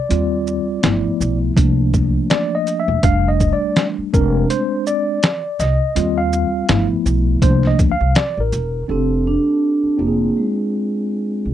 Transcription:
Already playing: tine electric piano D5
0.09 upright bass D#2, tine electric piano G3 C4 F4, closed hi-hat
0.47 shaker
0.83 upright bass G1, tine electric piano F3 A3 B3 E4, snare, closed hi-hat
1.06 muted upright bass stroke
1.20 upright bass B1, shaker
1.56 upright bass C2, tine electric piano F3 A3 A#3 D4, kick, closed hi-hat
1.94 kick, shaker
2.30 tine electric piano D5, snare, closed hi-hat
2.55 tine electric piano D#5
2.67 closed hi-hat, shaker
2.80 tine electric piano E5
2.88 upright bass E1
3.03 upright bass F1, tine electric piano G3 A3 D4 F5, kick, closed hi-hat
3.28 tine electric piano D#5
3.40 kick, shaker
3.53 tine electric piano D5
3.76 snare, closed hi-hat
3.98 muted upright bass stroke
4.13 upright bass F1, tine electric piano G#3 C4 D4 A#4, kick, shaker
4.50 tine electric piano C5, closed hi-hat
4.87 tine electric piano D5, shaker
5.23 snare, closed hi-hat
5.59 upright bass C2, tine electric piano D#5, snare, closed hi-hat, shaker
5.96 upright bass D#2, tine electric piano G3 C4 F4, closed hi-hat
6.18 tine electric piano F5
6.33 shaker
6.69 upright bass G1, tine electric piano F3 A3 B3 E4, snare, closed hi-hat
6.91 muted upright bass stroke
7.06 upright bass B1, shaker
7.42 upright bass C2, tine electric piano F3 A3 A#3 D4 C5, kick, closed hi-hat
7.63 snare
7.67 tine electric piano D#5
7.79 upright bass D2, kick, closed hi-hat, shaker
7.91 tine electric piano F5
8.01 upright bass C2
8.15 tine electric piano D5, snare, closed hi-hat
8.37 upright bass A1, tine electric piano A#4
8.52 upright bass E1, closed hi-hat, shaker
8.88 upright bass F1, tine electric piano C4 D4 G4 A4, vibraphone C4
9.27 vibraphone D4
9.83 muted upright bass stroke
9.97 upright bass F1, vibraphone A#3, tine electric piano C4 D4 F4 G4
10.07 tine electric piano G#4
10.37 vibraphone G#3
11.45 upright bass C2

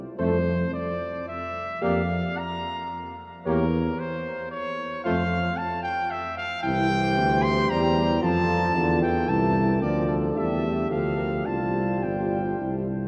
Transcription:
0.18 tuba F2, trombone A3, french horn A4, flugelhorn C5, trumpet C5
0.74 trumpet D5
1.28 trumpet E5
1.82 tuba F2, trombone A#3, french horn G4, flugelhorn D5, trumpet F5
2.38 trumpet A#5
3.45 tuba E2, trombone A#3, french horn G4, trumpet A#4, flugelhorn C#5
3.99 trumpet C5
4.51 trumpet C#5
5.04 tuba F2, trombone A3, french horn F4, flugelhorn C5, trumpet F5
5.57 trumpet A5
5.83 trumpet G5
6.11 trumpet E5
6.37 trumpet F5
6.63 tuba C2, trombone E3, french horn E4, flugelhorn C5, trumpet G5
6.90 french horn G4
7.17 tuba D2
7.43 trumpet C6
7.70 tuba E2, trombone G3, trumpet A#5
7.96 trombone G3
8.22 tuba F2, trombone F3, french horn F4, flugelhorn A4, trumpet A5
8.75 tuba E2, trombone D3, french horn F4, flugelhorn A4
9.02 trombone E3, trumpet G5
9.28 tuba C2, french horn E4, trumpet A5
9.81 tuba D2, trombone F3, french horn D4, flugelhorn A#4, trumpet D5
10.08 flugelhorn A4
10.35 tuba E2, trombone G3, french horn G4, trumpet E5
10.64 trombone A3
10.89 tuba D2, trombone F3, flugelhorn A4, trumpet F5
11.17 flugelhorn A#4
11.46 tuba C2, trombone G3, french horn F4, flugelhorn C5, trumpet A5
12.03 tuba G1, trumpet G5
12.59 tuba C2, trombone G3, french horn E4, flugelhorn C5

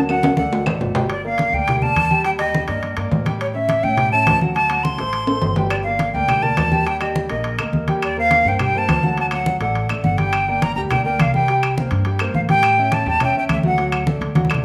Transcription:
Already playing: upright bass D2
0.08 grand piano F#3 F#4 F#5, flute F#5, high conga, high timbale, claves
0.23 high conga, high timbale
0.37 upright bass D2, grand piano A3 A4 D5, flute F#5, high conga, high timbale
0.52 high conga, low timbale
0.66 upright bass A1, grand piano A3 A4 D5, high conga, low timbale, claves
0.80 upright bass G1, low conga, low timbale
0.95 grand piano G3 G4 G5, low conga, low timbale
1.10 flute D5, high conga, high timbale
1.24 grand piano A#3 A#4 D5, flute F5, high conga
1.38 high conga, high timbale
1.53 upright bass D2, grand piano A#3 A#4 D5, flute G5, high conga
1.68 grand piano G3 G4 G5, high conga, low conga, high timbale
1.82 grand piano A#3 A#4 D5, flute A5, high conga, low conga
1.96 upright bass D#2, high conga, high timbale
2.10 grand piano G3 G4 G5, high conga
2.24 grand piano G3 G4 G5, flute G5, high conga, high timbale
2.39 grand piano G3 G4 G5, flute D#5, high conga, high timbale
2.55 high conga
2.67 upright bass G2, grand piano A#3 A#4 D5, flute D#5, high timbale
2.83 high conga, high timbale
2.97 upright bass G2, grand piano A#3 A#4 D5, high conga, high timbale
3.11 upright bass A2, high conga, low timbale
3.25 grand piano G3 G4 G5, high conga, high timbale
3.41 flute C#5, high conga, high timbale
3.54 grand piano C#4 C#5 E5, flute E5, high conga
3.69 high conga, high timbale
3.83 upright bass A2, grand piano C#4 C#5 E5, flute G5, high conga
3.97 grand piano G3 G4 G5, high conga, low conga, high timbale
4.12 grand piano C#4 C#5 E5, flute A5, high conga
4.26 upright bass D2, high conga, high timbale, low timbale
4.41 grand piano F#3 F#4 F#5, high conga
4.55 grand piano F#3 F#4 F#5, flute A5, high conga, high timbale
4.70 grand piano F#3 F#4 F#5, high conga, high timbale
4.83 flute C6, high conga
4.98 upright bass A1, grand piano A3 A4 C5, high conga, high timbale
5.13 high conga, high timbale
5.27 grand piano A3 A4 C5, high conga, high timbale
5.42 upright bass G1, high conga, low timbale
5.56 grand piano G3 G4 G5, high conga, low timbale
5.70 flute D5, high timbale, claves
5.84 grand piano A#3 A#4 D5, flute F5, high conga
5.99 high conga, high timbale
6.13 upright bass D2, grand piano A#3 A#4 D5, flute G5, high conga
6.28 grand piano G3 G4 G5, high conga, low conga, high timbale, claves
6.42 grand piano A#3 A#4 D5, flute A5, high conga, low conga
6.57 upright bass D#2, high conga, high timbale, low timbale, claves
6.71 grand piano G3 G4 G5, high conga
6.86 grand piano G3 G4 G5, flute G5, high timbale
7.00 grand piano G3 G4 G5, flute D#5, high conga, high timbale, claves
7.16 high conga
7.29 upright bass A#1, grand piano A#3 A#4 D#5, flute D#5, high conga, high timbale
7.44 high conga, high timbale
7.58 upright bass D2, grand piano A#3 A#4 D#5, high conga, high timbale, claves
7.73 upright bass D#2, high conga
7.88 grand piano G3 G4 G5, high conga, high timbale
8.02 flute D5, high conga, high timbale, claves
8.17 grand piano A#3 A#4 C5, flute F5, high conga
8.31 high conga, high timbale
8.45 upright bass G2, grand piano A#3 A#4 C5, flute G5, high conga
8.59 grand piano G3 G4 G5, flute G5, high conga, low conga, high timbale, claves
8.75 grand piano A#3 A#4 C5, flute A5, high conga
8.88 upright bass D2, high conga, high timbale, low timbale, claves
9.03 grand piano F#3 F#4 F#5, high conga
9.17 grand piano F#3 F#4 F#5, flute A5, high conga, high timbale
9.31 grand piano F#3 F#4 F#5, flute F#5, high conga, high timbale, claves
9.46 high conga
9.60 upright bass A1, grand piano A3 A4 D5, flute F#5, high conga, high timbale
9.75 high conga, high timbale
9.89 upright bass A1, grand piano A3 A4 D5, high conga, high timbale, claves
10.03 upright bass G1, flute F#5, high conga
10.17 grand piano G3 G4 G5, flute G5, high conga, high timbale
10.33 high conga, high timbale, claves
10.48 grand piano A#3 A#4 D5, high conga
10.62 flute A#5, high conga, high timbale
10.75 upright bass D2, grand piano G3 G4 G5, flute A#5, high conga
10.90 grand piano A#3 A#4 D5, flute G5, high conga, low conga, high timbale, claves
11.05 grand piano A#3 A#4 D5, flute G5, high conga
11.19 upright bass C2, flute F5, high conga, high timbale, claves
11.34 grand piano G3 G4 G5, flute G5, high conga
11.48 grand piano G3 G4 G5, high conga, high timbale
11.63 high conga, high timbale, claves
11.78 grand piano A#3 A#4 C5, high conga
11.91 upright bass G2, high conga, high timbale
12.05 grand piano G3 G4 G5, high conga, high timbale
12.19 grand piano A#3 A#4 C5, high conga, high timbale, claves
12.34 upright bass A2, flute F5, high conga
12.49 grand piano G3 G4 G5, flute G5, high conga, high timbale
12.63 high conga, high timbale, claves
12.78 grand piano C#4 C#5 E5, high conga
12.92 flute A5, high conga, high timbale
13.06 upright bass E2, grand piano G3 G4 G5, flute A5, high conga
13.20 grand piano C#4 C#5 E5, flute G5, high conga, low conga, high timbale, claves
13.36 grand piano C#4 C#5 E5, flute G5, high conga
13.49 upright bass D2, high conga, high timbale, claves
13.53 flute E5
13.63 grand piano F#3 F#4 F#5, flute F#5, high conga
13.78 grand piano F#3 F#4 F#5, high conga, high timbale
13.92 high conga, high timbale, claves
14.07 grand piano A3 A4 D5, high conga
14.21 upright bass D2, high conga, high timbale
14.35 grand piano F#3 F#4 F#5, high conga, high timbale
14.45 high conga
14.50 grand piano A3 A4 D5, high timbale, claves
14.54 low conga

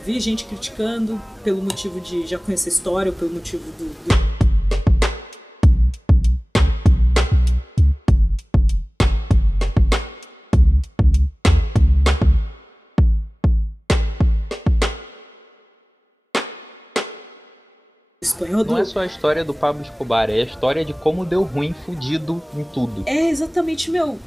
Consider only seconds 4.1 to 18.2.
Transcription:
4.10 808-style bass F#1, kick, snare, clap, closed hi-hat
4.41 808-style bass F#1, kick, closed hi-hat
4.71 snare, closed hi-hat
4.87 808-style bass F#1, kick
5.02 snare, clap, closed hi-hat
5.33 closed hi-hat
5.63 808-style bass B1, kick, closed hi-hat
5.94 closed hi-hat
6.09 808-style bass B1, kick
6.24 closed hi-hat
6.55 808-style bass C#2, kick, snare, clap, closed hi-hat
6.86 808-style bass B1, kick, closed hi-hat
7.16 snare, clap, closed hi-hat
7.32 808-style bass B1
7.47 closed hi-hat
7.78 808-style bass C#2, closed hi-hat
8.08 808-style bass F#1, kick, closed hi-hat
8.39 closed hi-hat
8.54 808-style bass F1, kick
8.69 closed hi-hat
9.00 808-style bass F#1, kick, snare, clap, closed hi-hat
9.31 808-style bass F#1, kick, closed hi-hat
9.61 snare, closed hi-hat
9.77 808-style bass F#1, kick
9.92 snare, clap, closed hi-hat
10.23 closed hi-hat
10.53 808-style bass C#2, kick, closed hi-hat
10.84 closed hi-hat
10.99 808-style bass C#2, kick
11.14 closed hi-hat
11.45 808-style bass D#2, kick, snare, clap, closed hi-hat
11.76 808-style bass C#2, kick, closed hi-hat
12.06 snare, clap, closed hi-hat
12.22 808-style bass C#2, kick
12.98 kick
13.44 kick
13.90 kick, snare, clap
14.20 kick
14.51 snare
14.66 kick
14.82 snare, clap
16.35 snare, clap
16.96 snare, clap

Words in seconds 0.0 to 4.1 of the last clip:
Vi gente criticando pelo motivo de já conhecer a história, ou pelo motivo do, do